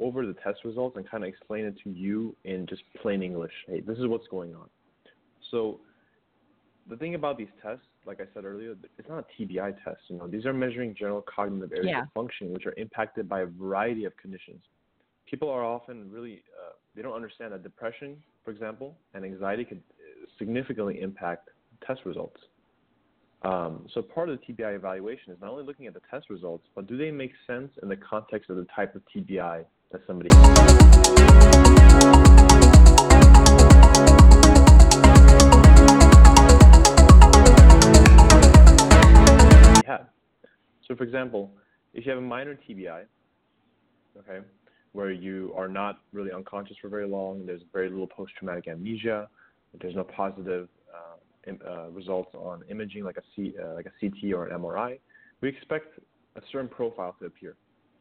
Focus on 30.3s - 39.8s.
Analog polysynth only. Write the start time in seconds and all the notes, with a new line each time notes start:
Already playing: C#3 G#3 C#4
30.56 C#3 G#3 C#4
31.17 C#3 G#3 C#4
31.77 C#3 G#3 C#4
32.49 C#3 G#3 C#4
33.10 C#3 G#3 C#4
33.70 C#3 G#3 C#4
34.43 C#3 G#3 C#4
35.04 C#3 G#3 C#4
35.64 C#3 G#3 C#4
36.37 C#3 G#3 C#4
37.33 C#3 G#3 C#4
37.58 A2 E3 A3
38.30 A2 E3 A3
38.91 A2 E3 A3
39.51 A2 E3 A3